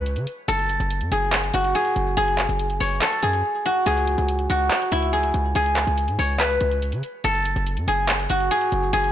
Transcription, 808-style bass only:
0.00 0.18 C#2 loud
0.17 0.27 C#3 loud
0.48 0.79 F#1 loud
0.80 1.03 F#1 loud
1.01 1.11 F#2 loud
1.12 1.52 F#1 loud
1.54 1.74 F#1 loud
1.96 2.16 F#1 loud
2.17 2.48 F#1 loud
2.49 2.79 F#1 loud
2.81 3.01 F#1 loud
3.23 3.43 F#2 loud
3.86 4.17 C#2 loud
4.18 4.48 C#2 loud
4.50 4.70 C#2 loud
4.92 5.32 C#2 loud
5.34 5.54 C#2 loud
5.55 5.86 C#2 loud
5.87 6.10 C#2 loud
6.08 6.18 G#2 loud
6.19 6.59 C#2 loud
6.61 6.94 C#2 loud
6.93 7.03 C#3 loud
7.24 7.55 F#1 loud
7.56 7.79 F#1 loud
7.77 7.87 F#2 loud
7.88 8.28 F#1 loud
8.30 8.50 F#1 loud
8.72 8.92 F#1 loud
8.93 9.12 F#1 loud

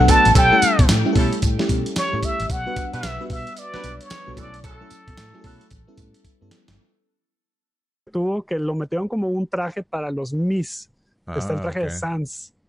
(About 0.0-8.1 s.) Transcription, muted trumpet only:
0.00 0.12 F#5 medium
0.10 0.36 A5 loud
0.38 0.86 G5 loud
1.98 2.26 C#5 loud
2.25 2.53 E5 loud
2.52 2.97 F#5 loud
2.95 3.31 E5 loud
3.32 3.60 E5 loud
3.59 4.04 D5 loud
4.02 4.41 C#5 loud
4.39 4.65 D5 medium
4.66 5.68 A4 medium

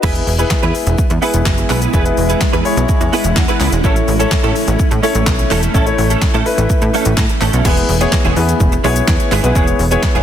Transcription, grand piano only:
0.03 0.31 E4 medium
0.03 0.31 G#4 medium
0.03 0.31 B4 medium
0.39 1.03 E4 medium
0.39 1.04 G#4 medium
0.39 1.04 B4 medium
1.22 1.77 E4 medium
1.22 1.78 G#4 medium
1.22 1.78 B4 medium
1.93 2.03 E4 medium
1.93 2.03 G#4 medium
1.93 2.03 B4 medium
2.05 2.52 E4 medium
2.05 2.52 G#4 medium
2.05 2.52 B4 loud
2.65 3.39 E4 medium
2.65 3.39 G#4 medium
2.65 3.39 C#5 loud
2.65 2.87 B5 medium
2.89 3.11 G#5 medium
3.13 3.35 E5 medium
3.37 3.81 F#5 medium
3.84 4.12 E4 medium
3.84 4.12 A4 medium
3.84 4.12 C#5 medium
4.20 4.84 E4 medium
4.20 4.85 A4 medium
4.20 4.85 C#5 loud
5.03 5.58 E4 medium
5.03 5.59 A4 medium
5.03 5.59 C#5 loud
5.74 5.84 E4 medium
5.74 5.84 A4 medium
5.74 5.84 C#5 medium
5.86 6.32 E4 medium
5.86 6.32 A4 medium
5.86 6.33 C#5 loud
6.46 7.20 E4 medium
6.46 7.20 A4 medium
6.46 7.20 B4 loud
7.65 7.93 B3 medium
7.65 7.93 E4 medium
7.65 7.93 G#4 medium
7.65 7.93 B4 medium
8.01 8.28 B3 medium
8.01 8.29 E4 medium
8.01 8.29 G#4 medium
8.01 8.29 C#5 loud
8.36 8.73 B3 medium
8.36 8.73 E4 medium
8.36 8.74 G#4 medium
8.36 8.74 B4 medium
8.84 9.30 B3 medium
8.84 9.30 E4 medium
8.84 9.30 G#4 medium
8.84 9.30 C#5 loud
9.43 9.53 B3 medium
9.43 9.53 E4 medium
9.43 9.53 G#4 medium
9.43 9.53 B4 loud
9.55 9.83 B3 medium
9.55 9.83 E4 medium
9.55 9.83 G#4 medium
9.55 9.83 C#5 loud
9.91 10.19 B3 medium
9.91 10.19 E4 medium
9.91 10.19 G#4 medium
9.91 10.19 C#5 loud

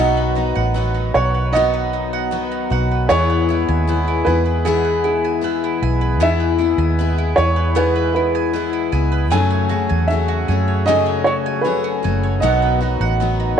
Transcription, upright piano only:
0.00 0.71 D#5 medium
1.14 1.55 C#5 medium
1.53 2.27 D#5 loud
3.09 4.22 C#5 loud
4.25 4.62 B4 medium
4.65 5.03 G#4 medium
5.04 5.78 G#4 medium
6.23 7.35 E5 loud
7.36 7.77 C#5 loud
7.76 8.13 B4 medium
8.14 8.89 B4 medium
9.32 10.12 G#5 loud
10.07 10.89 E5 medium
10.86 11.27 D#5 loud
11.24 11.33 C#5 medium
11.61 12.18 B4 medium
12.40 13.60 D#5 medium

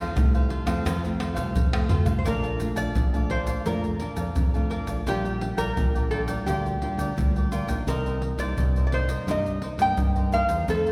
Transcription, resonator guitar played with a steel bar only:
2.19 2.26 C5 medium
2.28 2.76 A#4 medium
2.77 3.30 D5 medium
3.31 3.64 C5 medium
3.66 4.68 A#4 medium
5.08 5.62 G4 medium
5.58 6.08 A#4 loud
6.11 6.20 A4 medium
6.46 7.48 G4 medium
7.88 8.42 A#4 medium
8.40 8.86 D5 medium
8.87 8.93 D5 medium
8.94 9.26 C5 medium
9.31 9.78 D#5 medium
9.82 10.30 G5 medium
10.34 10.66 F5 medium
10.70 10.91 A4 medium

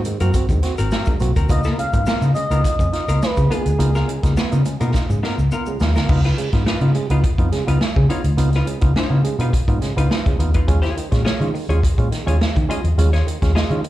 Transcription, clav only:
0.06 0.17 G#2 medium
0.06 0.17 D#3 medium
0.21 0.31 A#3 medium
0.21 0.31 C4 medium
0.21 0.31 F#4 medium
0.34 0.46 C4 medium
0.34 0.46 F#4 medium
0.50 0.60 G#2 medium
0.50 0.60 D#3 medium
0.63 0.74 C4 medium
0.63 0.75 F#4 medium
0.92 0.98 C4 soft
0.92 0.98 F#4 soft
1.07 1.17 G#2 medium
1.07 1.17 D#3 medium
1.20 1.32 A#3 medium
1.20 1.32 C4 medium
1.20 1.32 F#4 medium
1.49 1.61 A#3 medium
1.49 1.61 B3 medium
1.49 1.61 D#4 medium
1.49 1.61 F4 loud
1.78 1.90 C#3 medium
1.78 1.90 G#3 medium
1.93 2.03 A#3 medium
1.93 2.03 B3 medium
1.93 2.03 D#4 medium
1.93 2.03 F4 medium
2.21 2.32 A#3 medium
2.21 2.32 B3 medium
2.21 2.32 D#4 medium
2.21 2.32 F4 medium
2.35 2.47 C#3 medium
2.35 2.47 G#3 medium
2.50 2.61 A#3 medium
2.50 2.61 B3 medium
2.50 2.61 D#4 medium
2.50 2.61 F4 medium
2.63 2.75 D#4 medium
2.63 2.76 F4 medium
2.79 2.90 C#3 medium
2.79 2.90 G#3 medium
2.93 3.04 D#4 medium
2.93 3.04 F4 medium
3.22 3.28 D#4 soft
3.22 3.28 F4 soft
3.37 3.47 C#3 medium
3.37 3.47 G#3 medium
3.50 3.62 A#3 medium
3.50 3.62 B3 medium
3.50 3.62 D#4 medium
3.50 3.62 F4 medium
3.78 3.90 A#3 loud
3.78 3.90 B3 medium
3.78 3.91 D#4 medium
3.78 3.91 F4 loud
4.08 4.19 C#3 medium
4.08 4.19 G#3 medium
4.23 4.33 A#3 medium
4.23 4.33 B3 medium
4.23 4.33 D#4 medium
4.23 4.34 F4 medium
4.52 4.62 A#3 medium
4.52 4.62 B3 medium
4.52 4.62 D#4 medium
4.52 4.62 F4 medium
4.66 4.77 C#3 medium
4.66 4.77 G#3 medium
4.80 4.91 A#3 medium
4.80 4.91 B3 medium
4.80 4.91 D#4 medium
4.80 4.91 F4 medium
4.95 5.06 D#4 medium
4.95 5.06 F4 medium
5.09 5.20 C#3 medium
5.09 5.20 G#3 medium
5.23 5.35 D#4 medium
5.23 5.35 F4 medium
5.52 5.58 D#4 soft
5.52 5.58 F4 soft
5.67 5.77 C#3 medium
5.67 5.77 G#3 medium
5.80 5.92 A#3 medium
5.80 5.92 B3 medium
5.80 5.92 D#4 medium
5.80 5.92 F4 medium
6.09 6.21 B3 medium
6.09 6.21 D#4 medium
6.09 6.21 F4 loud
6.38 6.49 C#3 medium
6.38 6.49 G#3 medium
6.53 6.63 B3 medium
6.53 6.63 D#4 medium
6.53 6.63 F4 medium
6.81 6.92 B3 medium
6.81 6.92 D#4 medium
6.81 6.92 F4 medium
6.95 7.07 C#3 medium
6.95 7.07 G#3 medium
7.10 7.20 B3 medium
7.10 7.21 D#4 medium
7.10 7.21 F4 medium
7.38 7.49 B3 medium
7.38 7.49 D#4 medium
7.38 7.49 F4 medium
7.52 7.64 C#3 medium
7.52 7.64 G#3 medium
7.67 7.77 B3 medium
7.67 7.78 D#4 medium
7.67 7.78 F4 medium
7.81 7.87 D#4 soft
7.81 7.87 F4 soft
7.96 8.06 C#3 medium
7.96 8.06 G#3 medium
8.09 8.21 B3 medium
8.09 8.21 D#4 medium
8.09 8.21 F4 medium
8.37 8.50 B3 loud
8.37 8.50 D#4 medium
8.37 8.50 F4 loud
8.66 8.78 C#3 medium
8.66 8.78 G#3 medium
8.81 8.92 B3 medium
8.81 8.92 D#4 medium
8.81 8.92 F4 medium
9.10 9.21 B3 medium
9.10 9.21 D#4 medium
9.10 9.21 F4 medium
9.24 9.36 C#3 medium
9.24 9.36 G#3 medium
9.39 9.50 B3 medium
9.39 9.50 D#4 medium
9.39 9.50 F4 loud
9.68 9.79 B3 medium
9.68 9.79 D#4 medium
9.68 9.79 F4 medium
9.82 9.93 C#3 medium
9.82 9.93 G#3 medium
9.97 10.07 B3 medium
9.97 10.07 D#4 medium
9.97 10.08 F4 loud
10.10 10.17 D#4 soft
10.10 10.17 F4 soft
10.26 10.36 C#3 medium
10.26 10.36 G#3 medium
10.39 10.51 B3 medium
10.39 10.51 D#4 medium
10.39 10.51 F4 medium
10.68 10.79 G#3 loud
10.68 10.80 C#4 medium
10.68 10.80 F4 loud
10.96 11.08 D#3 medium
11.11 11.22 G#3 medium
11.11 11.22 C#4 medium
11.11 11.22 F4 medium
11.40 11.51 G#3 medium
11.40 11.51 C#4 medium
11.40 11.51 F4 medium
11.54 11.66 D#3 medium
11.69 11.80 G#3 medium
11.69 11.80 C#4 medium
11.69 11.80 F4 medium
11.98 12.08 G#3 medium
11.98 12.08 C#4 medium
11.98 12.08 F4 medium
12.11 12.23 D#3 medium
12.26 12.37 G#3 medium
12.26 12.37 C#4 medium
12.26 12.37 F4 medium
12.40 12.46 C#4 soft
12.40 12.46 F4 soft
12.56 12.66 D#3 medium
12.69 12.80 G#3 medium
12.69 12.81 C#4 medium
12.69 12.81 F4 medium
12.98 13.09 G#3 loud
12.98 13.10 C#4 medium
12.98 13.10 F4 loud
13.27 13.38 D#3 medium
13.42 13.52 G#3 medium
13.42 13.52 C#4 medium
13.42 13.52 F4 medium
13.70 13.81 G#3 medium
13.70 13.81 C#4 medium
13.70 13.81 F4 medium
13.84 13.89 D#3 medium

